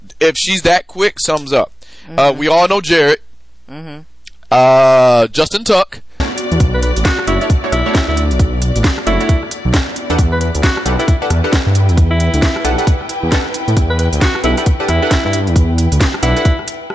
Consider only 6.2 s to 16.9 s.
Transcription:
Already playing: string section B3 F#4 D5
6.38 closed hi-hat
6.51 detuned saw bass E2, closed hi-hat
6.60 detuned saw bass B1, kick, closed hi-hat
6.74 alto saxophone B4
6.82 alto saxophone B4, closed hi-hat
6.96 detuned saw bass A1, closed hi-hat
7.05 alto saxophone F#4, kick, snare, closed hi-hat
7.19 cross-stick
7.27 detuned saw bass F#1, synth stab A3 D4 E4 F#4 C#5, alto saxophone E4, closed hi-hat
7.41 synth stab A3 D4 E4 F#4 C#5, alto saxophone E4, closed hi-hat
7.50 kick, closed hi-hat
7.64 synth stab A3 D4 E4 F#4 C#5
7.72 detuned saw bass B1, alto saxophone E4, cross-stick, closed hi-hat
7.86 synth stab A3 D4 E4 F#4 C#5
7.95 kick, snare, closed hi-hat
8.08 detuned saw bass D2, alto saxophone E4
8.17 closed hi-hat
8.31 detuned saw bass B1, closed hi-hat
8.39 kick, closed hi-hat
8.62 closed hi-hat
8.76 detuned saw bass A1, closed hi-hat
8.84 kick, snare, closed hi-hat
8.98 cross-stick
9.07 detuned saw bass F#1, synth stab A3 D4 E4 F#4 C#5, alto saxophone E4, closed hi-hat
9.20 synth stab A3 D4 E4 F#4 C#5, closed hi-hat
9.29 kick, closed hi-hat
9.43 cross-stick
9.51 closed hi-hat
9.65 detuned saw bass B1
9.74 kick, snare, closed hi-hat
9.96 string section E4, closed hi-hat
10.10 detuned saw bass E2, synth stab D4 G4 A4 B4 F#5, closed hi-hat
10.18 detuned saw bass E2, kick, closed hi-hat
10.32 alto saxophone B4
10.41 alto saxophone B4, closed hi-hat
10.55 detuned saw bass D2, closed hi-hat
10.63 alto saxophone F#4, kick, snare, closed hi-hat
10.77 string section B4, cross-stick
10.86 detuned saw bass B1, synth stab D4 G4 A4 B4 F#5, closed hi-hat
10.99 synth stab D4 G4 A4 B4 F#5, alto saxophone E4, closed hi-hat
11.08 alto saxophone E4, kick, closed hi-hat
11.22 synth stab D4 G4 A4 B4 F#5
11.30 detuned saw bass E2, cross-stick, closed hi-hat
11.44 synth stab D4 G4 A4 B4 F#5
11.53 kick, snare, closed hi-hat
11.67 detuned saw bass G2, string section G5
11.75 closed hi-hat
11.89 detuned saw bass E2, closed hi-hat
11.97 kick, closed hi-hat
12.11 alto saxophone E4
12.20 closed hi-hat
12.34 detuned saw bass D2, closed hi-hat
12.42 kick, snare, closed hi-hat
12.56 cross-stick
12.65 detuned saw bass B1, synth stab D4 G4 A4 B4 F#5, closed hi-hat
12.78 synth stab D4 G4 A4 B4 F#5, closed hi-hat
12.87 kick, closed hi-hat
13.01 cross-stick
13.09 closed hi-hat
13.23 detuned saw bass E2
13.32 synth stab D4 G4 A4 B4 F#5, kick, snare, closed hi-hat
13.54 closed hi-hat
13.68 detuned saw bass A2, closed hi-hat
13.77 detuned saw bass E2, kick, closed hi-hat
13.90 alto saxophone B4
13.99 alto saxophone B4, closed hi-hat
14.13 detuned saw bass D2, closed hi-hat
14.21 alto saxophone F#4, kick, snare, closed hi-hat
14.35 cross-stick
14.44 detuned saw bass B1, synth stab D4 G4 A4 B4 F#5, alto saxophone E4, closed hi-hat
14.57 synth stab D4 G4 A4 B4 F#5, alto saxophone E4, closed hi-hat
14.66 kick, closed hi-hat
14.80 synth stab D4 G4 A4 B4 F#5
14.88 detuned saw bass E2, alto saxophone E4, cross-stick, closed hi-hat
15.02 synth stab D4 G4 A4 B4 F#5
15.11 kick, snare, closed hi-hat
15.25 detuned saw bass G2, alto saxophone E4
15.33 closed hi-hat
15.47 detuned saw bass E2, closed hi-hat
15.56 kick, closed hi-hat
15.78 closed hi-hat
15.92 detuned saw bass D2, closed hi-hat
16.00 kick, snare, closed hi-hat
16.14 cross-stick
16.23 detuned saw bass B1, synth stab D4 G4 A4 B4 F#5, alto saxophone E4, closed hi-hat
16.36 synth stab D4 G4 A4 B4 F#5, closed hi-hat
16.45 kick, closed hi-hat
16.59 cross-stick
16.68 closed hi-hat
16.90 cross-stick

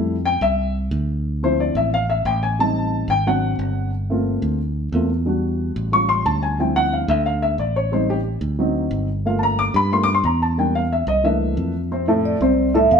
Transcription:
Already playing: fingered electric bass F2, upright piano G3 A3 E4
0.25 upright piano G5
0.41 fingered electric bass C2, upright piano E5
0.91 fingered electric bass D2
1.43 upright piano F3 C4 E4 C5
1.60 upright piano D5
1.75 fingered electric bass A1, upright piano E5
1.94 upright piano F5
2.10 upright piano E5
2.25 fingered electric bass A1, upright piano G5
2.43 upright piano G#5
2.59 upright piano G3 C4 D#4 A5
3.08 fingered electric bass G#1, upright piano G5
3.27 upright piano F#3 C4 D4 F#5
3.59 fingered electric bass G1
4.10 upright piano A3 A#3 C4 F4
4.42 fingered electric bass D2
4.92 fingered electric bass E2, upright piano A3 A#3 C4 F4
5.26 upright piano G3 D4 F#4
5.76 fingered electric bass A1
5.92 upright piano G3 C#4 F4 C#6
6.09 upright piano C6
6.26 fingered electric bass D2, upright piano A5
6.43 upright piano G#5
6.59 upright piano F3 G3 C4 E4 G5
6.76 upright piano F#5
6.93 upright piano F5
7.08 fingered electric bass D2, upright piano E5
7.26 upright piano F5
7.42 upright piano E5
7.58 fingered electric bass A1, upright piano D5
7.76 upright piano C#5
7.92 upright piano G3 C4 D#4 C5
8.10 upright piano G4
8.41 fingered electric bass D2
8.59 upright piano F#3 C4 D#4
8.91 fingered electric bass G1
9.25 upright piano A3 A#3 F4 F5
9.39 upright piano A5
9.43 upright piano A#5
9.59 upright piano D6
9.74 fingered electric bass G2, upright piano B5
9.92 upright piano A3 A#3 F4 C6
10.03 upright piano D6
10.14 upright piano C6
10.24 fingered electric bass E2, upright piano A#5
10.42 upright piano A5
10.58 upright piano G3 A#3 D4 G5
10.75 upright piano F5
10.93 upright piano E5
11.07 fingered electric bass C2, upright piano D#5
11.24 upright piano E3 A3 A#3 D4 E5
11.57 fingered electric bass F2
11.91 upright piano C3 C4 C5
12.08 upright piano A2 A3 A4
12.25 vibraphone D5
12.41 fingered electric bass C2, upright piano C3 C4 C5
12.74 upright piano A2 A3 A4, vibraphone E5
12.91 fingered electric bass E2, vibraphone F5

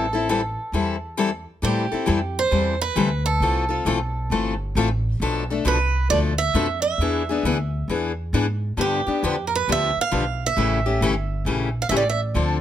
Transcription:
Already playing: upright bass A1, steel-string acoustic guitar A4
0.13 steel-string acoustic guitar C4 E4 A4
0.29 steel-string acoustic guitar E3 G3 C4 E4 A4
0.72 upright bass E2, steel-string acoustic guitar E3 G3 C4 E4 A4
1.17 steel-string acoustic guitar E3 G3 C4 E4 A4
1.62 upright bass A2, steel-string acoustic guitar E3 G3 C4 E4 G4 A4
1.92 steel-string acoustic guitar C4 E4 A4, muted upright bass stroke
2.06 upright bass F2, steel-string acoustic guitar E3 G3 C4 E4 A4
2.39 steel-string acoustic guitar C5
2.51 upright bass E2, steel-string acoustic guitar E3 G3 C4 E4 A4
2.81 steel-string acoustic guitar B4
2.95 upright bass D2, steel-string acoustic guitar E3 G3 C4 E4 A4
3.26 steel-string acoustic guitar A4
3.40 upright bass C2, steel-string acoustic guitar E3 A3 C4 F4 A4
3.69 steel-string acoustic guitar C4 F4 A4
3.85 upright bass B1, steel-string acoustic guitar E3 A3 C4 F4 A4
4.30 upright bass G1, steel-string acoustic guitar E3 A3 C4 F4 A4
4.75 upright bass A1, steel-string acoustic guitar E3 A3 C4 F4 A4
5.20 upright bass B1, steel-string acoustic guitar B2 F3 A3 D4 A4
5.50 steel-string acoustic guitar A3 D4 A4
5.65 upright bass C2, steel-string acoustic guitar B2 F3 A3 D4 A4 B4
6.10 upright bass D2, steel-string acoustic guitar B2 F3 A3 D4 A4 D5
6.38 steel-string acoustic guitar E5
6.54 upright bass F2, steel-string acoustic guitar B2 F3 A3 D4 A4
6.82 steel-string acoustic guitar E5
6.98 upright bass E2, steel-string acoustic guitar E3 B3 D4 G#4
7.29 steel-string acoustic guitar B3 D4 G#4
7.43 upright bass D2, steel-string acoustic guitar E3 B3 D4 G#4
7.88 upright bass E2, steel-string acoustic guitar E3 B3 D4 G#4
8.33 upright bass G#2, steel-string acoustic guitar E3 B3 D4 G#4
8.77 upright bass G2, steel-string acoustic guitar D3 F3 B3 D4 G4
8.81 steel-string acoustic guitar G4
9.06 steel-string acoustic guitar B3 D4 G4, muted upright bass stroke
9.23 upright bass F2, steel-string acoustic guitar D3 F3 B3 D4 G4
9.47 steel-string acoustic guitar A#4
9.55 steel-string acoustic guitar B4
9.67 upright bass D2, steel-string acoustic guitar D3 F3 B3 D4 G4
9.72 steel-string acoustic guitar E5
9.96 muted upright bass stroke
10.01 steel-string acoustic guitar F5
10.11 upright bass B1, steel-string acoustic guitar D3 F3 B3 D4 G4
10.46 steel-string acoustic guitar E5
10.57 upright bass A1, steel-string acoustic guitar C#3 E3 A3 C#4 G4
10.86 steel-string acoustic guitar A3 C#4 G4
11.01 upright bass G1, steel-string acoustic guitar C#3 E3 A3 C#4 G4
11.45 upright bass A#1, steel-string acoustic guitar C#3 E3 A3 C#4 G4
11.82 steel-string acoustic guitar F5
11.89 upright bass A1, steel-string acoustic guitar C#3 E3 A3 C#4 G4 E5
11.96 steel-string acoustic guitar D5
12.09 steel-string acoustic guitar E5
12.34 upright bass D2, steel-string acoustic guitar D3 F3 C4 D4 A4

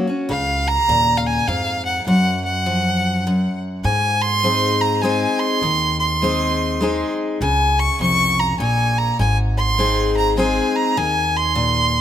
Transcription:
0.07 steel-string acoustic guitar C#4 F#4
0.29 upright bass C#2, steel-string acoustic guitar C#3, fiddle F5
0.68 fiddle A#5
0.88 upright bass D#2, steel-string acoustic guitar A#2
1.17 fiddle F5
1.26 fiddle G#5
1.47 upright bass F2, steel-string acoustic guitar G#2, fiddle F5
1.85 fiddle F#5
2.07 upright bass F#2, steel-string acoustic guitar F#2, fiddle F#5
2.45 fiddle F#5
2.66 steel-string acoustic guitar F3
3.27 steel-string acoustic guitar F#2
3.84 steel-string acoustic guitar G#2, upright bass G#2, fiddle G#5
4.22 fiddle C6
4.43 steel-string acoustic guitar G#3 C4 D#4 G#4
4.81 fiddle A#5
5.02 steel-string acoustic guitar G#3 C4 D#4 G#4, fiddle G#5
5.40 fiddle C6
5.62 upright bass D#2, steel-string acoustic guitar D#3
5.99 fiddle C6
6.22 steel-string acoustic guitar G#3 C4 D#4 G#4
6.81 steel-string acoustic guitar G#3 C4 D#4 G#4
7.41 upright bass C#2, steel-string acoustic guitar C#3, fiddle G#5
7.79 fiddle C#6
8.00 upright bass C2, steel-string acoustic guitar F2, fiddle C#6
8.39 fiddle A#5
8.59 upright bass A#1, steel-string acoustic guitar A#2, fiddle G#5
8.98 fiddle A#5
9.19 upright bass G#1, steel-string acoustic guitar G#2, fiddle G#5
9.57 fiddle C6
9.78 steel-string acoustic guitar G#3 C4 D#4 G#4
10.17 fiddle A#5
10.37 steel-string acoustic guitar G#3 C4 D#4 G#4, fiddle G#5
10.76 fiddle A#5
10.97 upright bass D#2, steel-string acoustic guitar D#3, fiddle G#5
11.36 fiddle C6
11.55 steel-string acoustic guitar A#2

